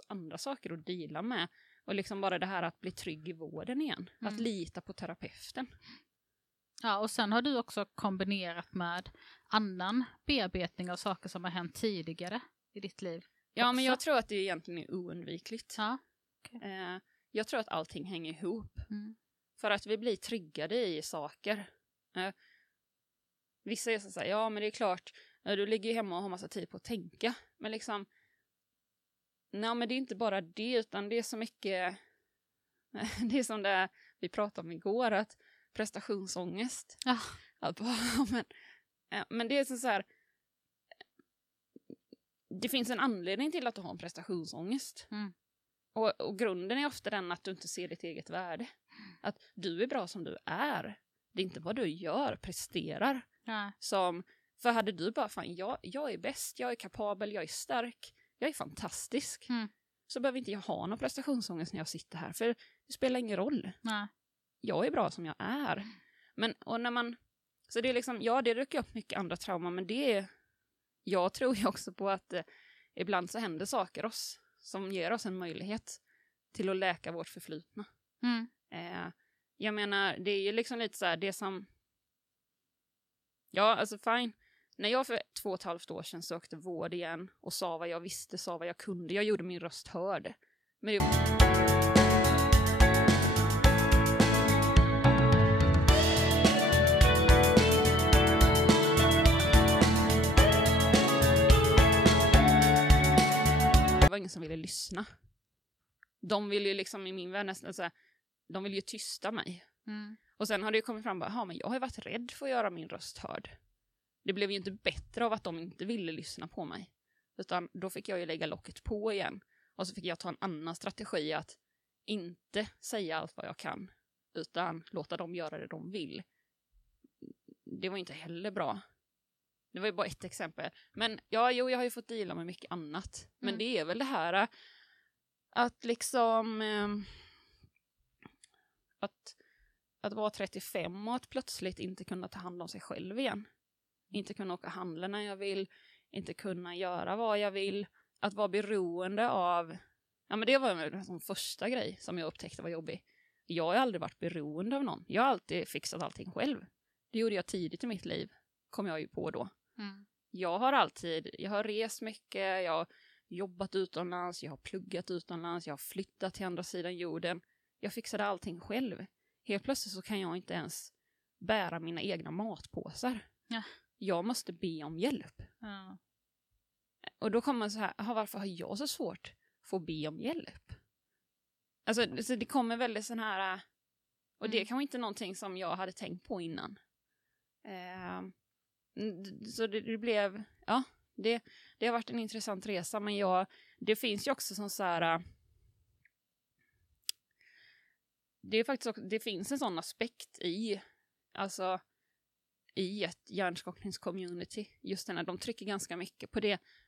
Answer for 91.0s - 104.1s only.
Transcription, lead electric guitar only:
95.90 96.47 E5 loud
96.47 97.04 D5 loud
97.04 97.60 B4 medium
97.60 98.15 A4 medium
98.16 99.01 A4 medium
98.99 99.26 E5 medium
99.27 99.78 D5 medium
100.39 100.94 E5 loud
100.95 101.52 C#5 loud
101.50 101.79 A4 medium
101.78 102.36 E5 loud
102.33 104.08 F#5 medium

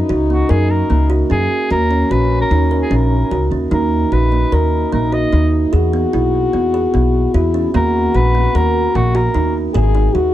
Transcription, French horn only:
0.00 1.40 D#4 medium
1.70 3.48 C#4 medium
3.71 5.74 D#4 medium
5.73 7.36 F#4 medium
7.34 7.73 E4 medium
7.74 9.44 F#4 medium
9.74 10.16 G#4 loud
10.14 10.33 F#4 medium

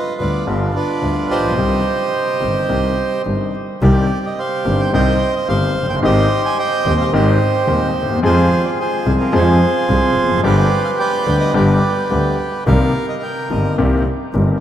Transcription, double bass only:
0.20 0.43 D2 medium
0.47 0.70 G1 medium
1.02 1.25 D2 medium
1.30 1.57 A#1 medium
1.57 1.80 C2 medium
2.41 2.64 G1 medium
2.69 2.92 C2 medium
3.26 3.49 G1 medium
3.82 4.05 C2 loud
4.66 4.89 G1 medium
4.93 5.16 C2 medium
5.49 5.71 G1 medium
5.76 6.02 F#1 medium
6.03 6.26 G#1 loud
6.86 7.08 D#2 medium
7.12 7.36 G#1 loud
7.68 7.91 D#2 medium
7.96 8.23 D#2 medium
8.23 8.46 F2 loud
9.06 9.29 C2 medium
9.33 9.56 F2 loud
9.89 10.12 C2 medium
10.16 10.43 F1 medium
10.44 10.67 G1 loud
11.27 11.50 D2 medium
11.54 11.78 G1 medium
12.11 12.34 D2 medium
12.67 12.90 C2 loud
13.50 13.74 G1 medium
13.78 14.02 C2 loud
14.34 14.57 G1 medium

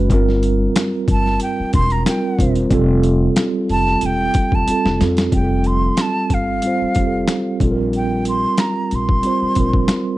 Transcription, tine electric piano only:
0.00 0.12 G#3 medium
0.00 0.12 C#4 medium
0.00 0.13 F#4 medium
0.00 0.12 B4 medium
0.09 1.21 G3 medium
0.09 1.21 C4 medium
0.09 1.22 F4 medium
0.14 1.23 A#4 loud
2.05 2.33 G3 medium
2.05 2.34 C4 medium
2.05 2.35 F4 medium
2.05 2.35 A#4 medium
2.37 2.66 G3 medium
2.37 2.67 C4 medium
2.37 2.67 F4 medium
2.42 2.68 C5 medium
2.70 3.82 G3 loud
2.70 3.82 C4 medium
2.70 3.83 F4 medium
2.74 3.84 A4 loud
4.67 4.95 G3 medium
4.67 4.95 C4 medium
4.67 4.96 F4 medium
4.71 4.97 A4 medium
4.99 5.27 G3 medium
4.99 5.28 C4 medium
4.99 5.29 F4 medium
5.03 5.29 A4 medium
5.32 6.43 G3 medium
5.32 6.44 C4 medium
5.32 6.45 F4 medium
5.37 5.41 G#4 medium
5.43 6.49 A4 medium
6.63 6.91 G3 medium
6.63 6.91 C4 medium
6.63 6.92 F4 medium
6.67 6.93 C5 medium
6.96 7.59 G3 medium
6.96 7.61 C4 medium
6.96 7.62 F4 medium
7.01 7.05 G4 soft
7.07 7.64 A4 medium
7.61 8.72 G3 medium
7.61 8.72 C4 medium
7.61 8.73 F4 medium
7.65 7.70 A4 medium
7.71 8.77 A#4 medium
9.22 9.51 G3 medium
9.22 9.51 C4 medium
9.22 9.52 F4 medium
9.27 9.53 C5 medium
9.56 10.17 G3 medium
9.56 10.17 C4 medium
9.56 10.17 F4 medium
9.60 10.17 A#4 medium

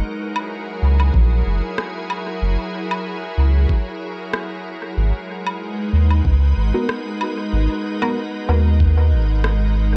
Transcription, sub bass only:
0.82 1.11 C#2 medium
1.14 1.43 A#1 medium
1.46 1.61 F#1 medium
2.42 2.57 F#1 medium
3.37 3.66 C#2 medium
4.97 5.12 G#1 medium
5.93 6.21 D#2 medium
6.25 6.53 C#2 medium
6.57 6.72 G#1 medium
7.53 7.68 G#1 medium
8.49 9.14 D#2 medium
9.12 9.96 G#1 medium

